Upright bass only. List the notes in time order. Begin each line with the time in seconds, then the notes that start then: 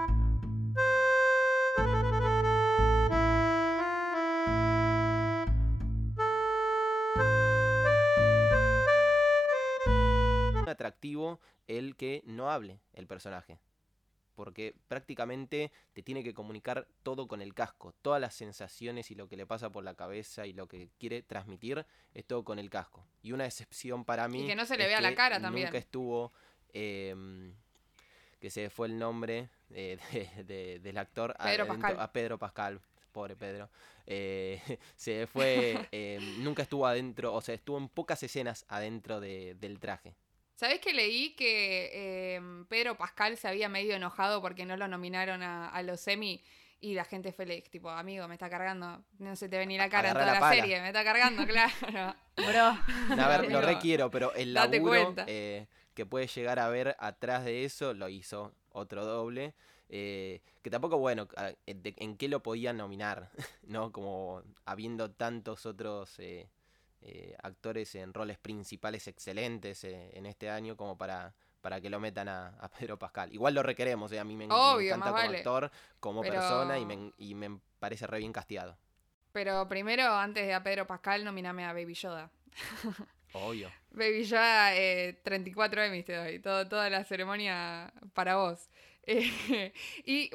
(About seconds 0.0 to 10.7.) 0.08 A1
0.43 A1
1.78 A1
2.78 A1
3.12 A1
4.47 A1
5.47 A1
5.80 A1
7.16 A1
8.17 A1
8.51 A1
9.86 A1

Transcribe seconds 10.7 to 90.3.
atractivo el que no hable el personaje. Porque prácticamente te tiene que comunicar todo con el casco. Todas las sensaciones y lo que le pasa por la cabeza y lo que quiere transmitir es todo con el casco. Y una excepción para mí. Y que no se le vea la cara también. Nunca estuvo. Em, que se fue el nombre eh, del actor a Pedro Pascal pobre Pedro, eh, se fue, eh, nunca estuvo adentro, o sea, estuvo en pocas escenas adentro del traje. ¿Sabés que leí que em, Pedro Pascal se había medio enojado porque no lo nominaron a, los semi? Y la gente fue tipo, amigo, me está cargando, no se te ve ni la cara en toda la, serie, me está cargando, claro. Bro. A ver, lo requiero, pero el laburo eh, que puede llegar a ver atrás de eso lo hizo otro doble. Eh, que tampoco, bueno, en qué lo podían nominar, ¿no? Como habiendo tantos otros eh, eh, actores en roles principales excelentes en este año como para, para que lo metan a, Pedro Pascal. Igual lo requeremos, a mí me, encanta como actor, como persona y me, y me parece re bien casteado. Pero primero, antes de a Pedro Pascal, nominame a Baby Yoda. Obvio. Baby Yoda, 34 Emmys te doy. Todo, toda la ceremonia para vos. y